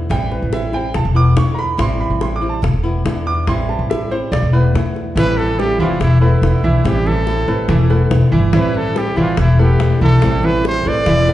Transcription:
0.09 A1 E3 G3 C4 E4 G5, high bongo
0.32 B4, high bongo
0.42 A1
0.52 E3 G3 C4 E4 E5, high bongo
0.73 G3 C4 E4 G5, high bongo
0.94 E1 A5, muted nylon-string guitar stroke, high bongo
1.05 E1
1.15 A3 B3 E4 D6
1.36 E2 D3 A3 B3 E4 C#6, high bongo, low bongo
1.54 A#5
1.58 B5, high bongo
1.77 A1 E3 G3 C4 E4 C6, high bongo
2.01 B5
2.10 A1
2.20 E3 G3 C4 E4 C6, high bongo
2.36 D6
2.41 G3 C4 E4
2.49 A5
2.62 E1, muted nylon-string guitar stroke, high bongo
2.73 E1
2.83 A3 B3 E4
3.04 E2 D3 A3 B3 E4, high bongo, low bongo
3.27 D6
3.47 A1 E3 G3 C4 E4 C6, high bongo
3.69 A5, high bongo
3.79 A1
3.90 E3 G3 C4 E4 E5, high bongo
4.11 G3 C4 E4 C5, high bongo
4.32 E1 D5, muted nylon-string guitar stroke, high bongo
4.42 E1
4.53 A3 B3 E4 B4
4.74 E2 D3 A3 B3 E4, high bongo, low bongo
4.96 high bongo
5.16 A1 E3 G3 C4 E4 B4 E5, high bongo
5.38 A4, high bongo
5.59 E3 G3 C4 E4 G4 A4, high bongo
5.79 F1 E3 G3 C4 E4 F4 E5, high bongo
6.00 E1 E4, muted nylon-string guitar stroke, high bongo
6.21 A3 B3 E4 A4 B4
6.42 E1 D3 A3 B3 E4, high bongo, low bongo
6.63 B1 E3 E4 E5, high bongo
6.84 A1 E3 G3 C4 E4 G4, high bongo
7.07 E3 E4 A4 E5, high bongo
7.27 E3 G3 C4 E4, high bongo
7.48 A1 G3 A3 C4 E4 A4 B4, high bongo
7.68 E1 E3 E4 E5, muted nylon-string guitar stroke, high bongo
7.90 A3 B3 E4 A4 B4, high bongo
8.11 E1 D3 A3 B3 E4, high bongo, low bongo
8.32 G1 E3 E4 E5
8.53 A1 E3 G3 C4 E4 B4 E5, high bongo
8.75 A4, high bongo
8.95 E3 G3 C4 E4 G4 A4, high bongo
9.16 A1 E3 G3 C4 E4 F4 E5, high bongo
9.37 E1 E4, muted nylon-string guitar stroke, high bongo
9.59 A3 B3 E4 G4 A4 B4
9.80 E1 D3 A3 B3 E4, high bongo, low bongo
10.01 B1 E3 E4 A4 E5, high bongo
10.22 A1 E3 G3 C4 E4, high bongo
10.43 E3 E4 B4 E5, high bongo
10.64 E3 G3 C4 E4 C5, high bongo
10.85 A1 G3 A3 C4 E4 A4 B4 D5, high bongo
11.06 E1 E3 E4 E5, muted nylon-string guitar stroke, high bongo
11.27 A3 B3 E4 A4 B4, high bongo

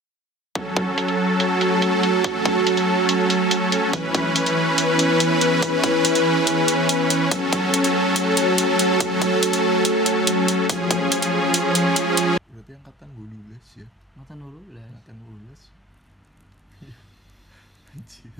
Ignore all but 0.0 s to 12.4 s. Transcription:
0.55 F#3 C#4 F#4 A4, kick, closed hi-hat
0.72 A4 A5
0.77 C#5, kick, closed hi-hat
0.98 closed hi-hat
1.08 closed hi-hat
1.40 closed hi-hat
1.61 closed hi-hat
1.82 closed hi-hat
2.03 closed hi-hat
2.24 kick, closed hi-hat
2.46 kick, closed hi-hat
2.67 closed hi-hat
2.77 closed hi-hat
3.09 closed hi-hat
3.30 closed hi-hat
3.51 closed hi-hat
3.72 closed hi-hat
3.93 E3 E4 B4, kick, closed hi-hat
4.14 B4, kick, closed hi-hat
4.36 closed hi-hat
4.45 G#5, closed hi-hat
4.78 closed hi-hat
4.99 closed hi-hat
5.20 closed hi-hat
5.41 closed hi-hat
5.62 kick, closed hi-hat
5.84 kick, closed hi-hat
6.05 closed hi-hat
6.15 closed hi-hat
6.47 closed hi-hat
6.68 closed hi-hat
6.89 closed hi-hat
7.10 closed hi-hat
7.31 F#3 F#4 A4, kick, closed hi-hat
7.36 A4
7.53 kick, closed hi-hat
7.68 A5
7.74 closed hi-hat
7.84 closed hi-hat
8.16 closed hi-hat
8.37 closed hi-hat
8.58 closed hi-hat
8.79 closed hi-hat
9.00 kick, closed hi-hat
9.22 kick, closed hi-hat
9.43 closed hi-hat
9.53 closed hi-hat
9.85 closed hi-hat
10.06 closed hi-hat
10.27 closed hi-hat
10.48 closed hi-hat
10.69 F3 C#4 F4 G#4, kick, closed hi-hat
10.87 G#4, kick, closed hi-hat
11.12 closed hi-hat
11.22 closed hi-hat
11.27 G#5
11.54 closed hi-hat
11.75 closed hi-hat
11.96 closed hi-hat
12.17 closed hi-hat

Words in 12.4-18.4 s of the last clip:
berarti angkatan gue nulis ya? Mata dulu lah angkatan gue nulis anjir